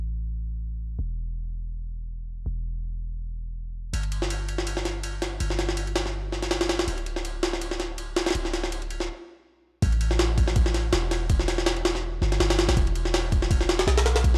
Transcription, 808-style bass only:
0, 0, Header, 1, 2, 480
1, 0, Start_track
1, 0, Tempo, 368098
1, 1292, Time_signature, 4, 2, 24, 8
1, 18746, End_track
2, 0, Start_track
2, 0, Title_t, "808-style bass"
2, 0, Program_c, 0, 38
2, 0, Note_on_c, 0, 33, 88
2, 1269, Note_off_c, 0, 33, 0
2, 1288, Note_on_c, 0, 28, 86
2, 3188, Note_off_c, 0, 28, 0
2, 3208, Note_on_c, 0, 28, 86
2, 5108, Note_off_c, 0, 28, 0
2, 5128, Note_on_c, 0, 31, 86
2, 7028, Note_off_c, 0, 31, 0
2, 7047, Note_on_c, 0, 31, 87
2, 8948, Note_off_c, 0, 31, 0
2, 8963, Note_on_c, 0, 26, 87
2, 10866, Note_off_c, 0, 26, 0
2, 10888, Note_on_c, 0, 26, 89
2, 11850, Note_off_c, 0, 26, 0
2, 12810, Note_on_c, 0, 33, 103
2, 14233, Note_off_c, 0, 33, 0
2, 14249, Note_on_c, 0, 28, 87
2, 15913, Note_off_c, 0, 28, 0
2, 15930, Note_on_c, 0, 31, 93
2, 16149, Note_off_c, 0, 31, 0
2, 16167, Note_on_c, 0, 31, 84
2, 16519, Note_off_c, 0, 31, 0
2, 16539, Note_on_c, 0, 33, 98
2, 16640, Note_off_c, 0, 33, 0
2, 16650, Note_on_c, 0, 28, 106
2, 18074, Note_off_c, 0, 28, 0
2, 18087, Note_on_c, 0, 35, 92
2, 18746, Note_off_c, 0, 35, 0
2, 18746, End_track
0, 0, End_of_file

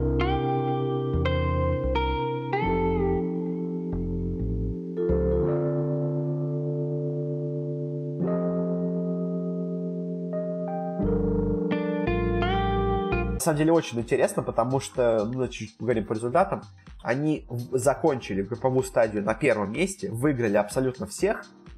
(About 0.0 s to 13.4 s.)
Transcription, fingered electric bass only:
0, 0, Header, 1, 2, 480
1, 0, Start_track
1, 0, Key_signature, -2, "minor"
1, 0, Tempo, 697674
1, 1818, Time_signature, 4, 2, 24, 8
1, 9215, End_track
2, 0, Start_track
2, 0, Title_t, "Fingered electric bass"
2, 0, Program_c, 0, 33
2, 0, Note_on_c, 0, 36, 93
2, 239, Note_off_c, 0, 36, 0
2, 781, Note_on_c, 0, 40, 95
2, 1188, Note_off_c, 0, 40, 0
2, 1261, Note_on_c, 0, 36, 81
2, 1463, Note_off_c, 0, 36, 0
2, 1822, Note_on_c, 0, 29, 92
2, 2159, Note_off_c, 0, 29, 0
2, 2699, Note_on_c, 0, 29, 88
2, 2972, Note_off_c, 0, 29, 0
2, 3023, Note_on_c, 0, 33, 81
2, 3225, Note_off_c, 0, 33, 0
2, 3502, Note_on_c, 0, 37, 90
2, 3705, Note_off_c, 0, 37, 0
2, 7582, Note_on_c, 0, 31, 96
2, 7919, Note_off_c, 0, 31, 0
2, 8304, Note_on_c, 0, 33, 89
2, 8911, Note_off_c, 0, 33, 0
2, 9023, Note_on_c, 0, 34, 82
2, 9215, Note_off_c, 0, 34, 0
2, 9215, End_track
0, 0, End_of_file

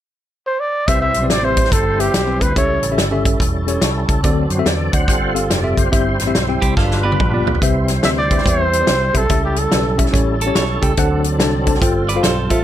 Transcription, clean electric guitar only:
0, 0, Header, 1, 2, 480
1, 0, Start_track
1, 0, Key_signature, 0, "major"
1, 0, Tempo, 420757
1, 1006, Time_signature, 4, 2, 24, 8
1, 14417, End_track
2, 0, Start_track
2, 0, Title_t, "Clean electric guitar"
2, 0, Program_c, 0, 27
2, 7547, Note_on_c, 0, 67, 83
2, 7551, Note_on_c, 0, 64, 48
2, 7714, Note_off_c, 0, 64, 0
2, 7715, Note_off_c, 0, 67, 0
2, 7721, Note_on_c, 0, 65, 66
2, 7722, Note_on_c, 0, 69, 66
2, 8014, Note_off_c, 0, 69, 0
2, 8016, Note_off_c, 0, 65, 0
2, 8024, Note_on_c, 0, 71, 73
2, 8034, Note_on_c, 0, 67, 62
2, 8649, Note_off_c, 0, 71, 0
2, 8654, Note_off_c, 0, 67, 0
2, 11884, Note_on_c, 0, 69, 76
2, 12044, Note_off_c, 0, 69, 0
2, 12045, Note_on_c, 0, 73, 78
2, 12055, Note_on_c, 0, 69, 63
2, 12330, Note_off_c, 0, 69, 0
2, 12337, Note_off_c, 0, 73, 0
2, 12344, Note_on_c, 0, 69, 72
2, 12804, Note_off_c, 0, 69, 0
2, 13788, Note_on_c, 0, 74, 78
2, 13795, Note_on_c, 0, 71, 63
2, 13948, Note_off_c, 0, 74, 0
2, 13953, Note_on_c, 0, 72, 81
2, 13958, Note_off_c, 0, 71, 0
2, 13967, Note_on_c, 0, 69, 68
2, 14249, Note_off_c, 0, 69, 0
2, 14249, Note_off_c, 0, 72, 0
2, 14263, Note_on_c, 0, 69, 69
2, 14269, Note_on_c, 0, 65, 60
2, 14417, Note_off_c, 0, 65, 0
2, 14417, Note_off_c, 0, 69, 0
2, 14417, End_track
0, 0, End_of_file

